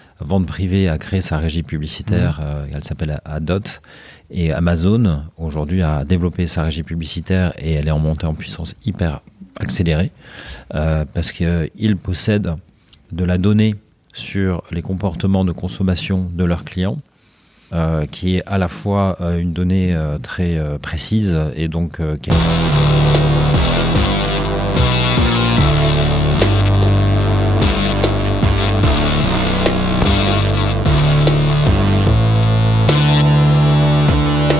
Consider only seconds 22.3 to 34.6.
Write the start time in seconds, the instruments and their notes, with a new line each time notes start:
Already playing: tonewheel organ E3 B4
22.30 fingered electric bass E1, distorted electric guitar E2, tonewheel organ G4, kick, open hi-hat
22.71 fingered electric bass D1, distorted electric guitar D2, open hi-hat
23.13 snare, open hi-hat
23.54 fingered electric bass E1, distorted electric guitar E2, kick, open hi-hat
23.77 snare
23.95 fingered electric bass G1, distorted electric guitar G2, kick, open hi-hat
24.36 open hi-hat
24.77 fingered electric bass B1, distorted electric guitar B2, kick, open hi-hat
25.17 fingered electric bass A#1, distorted electric guitar A#2, kick, open hi-hat
25.57 fingered electric bass D1, distorted electric guitar D2, tonewheel organ D3 A3 E4, kick, open hi-hat
25.99 open hi-hat
26.39 fingered electric bass G1, distorted electric guitar G2, snare, open hi-hat
26.81 snare, open hi-hat
27.21 open hi-hat
27.61 fingered electric bass G1, distorted electric guitar G2, kick, open hi-hat
28.02 snare, open hi-hat
28.43 fingered electric bass G1, distorted electric guitar G2, kick, open hi-hat
28.83 fingered electric bass D1, distorted electric guitar D2, kick, open hi-hat
29.24 fingered electric bass B0, distorted electric guitar B1, open hi-hat
29.64 snare, open hi-hat
30.05 fingered electric bass G1, distorted electric guitar G2, kick, open hi-hat
30.27 snare
30.46 open hi-hat
30.85 fingered electric bass D1, distorted electric guitar D2, kick, open hi-hat
31.26 snare, open hi-hat
31.66 fingered electric bass G1, distorted electric guitar G2, kick, open hi-hat
32.06 fingered electric bass A1, distorted electric guitar A2, tonewheel organ B4, kick, open hi-hat
32.47 open hi-hat
32.87 fingered electric bass D2, distorted electric guitar D3, snare, open hi-hat
33.28 open hi-hat
33.68 open hi-hat
34.08 fingered electric bass D2, distorted electric guitar D3, kick, open hi-hat
34.49 snare, open hi-hat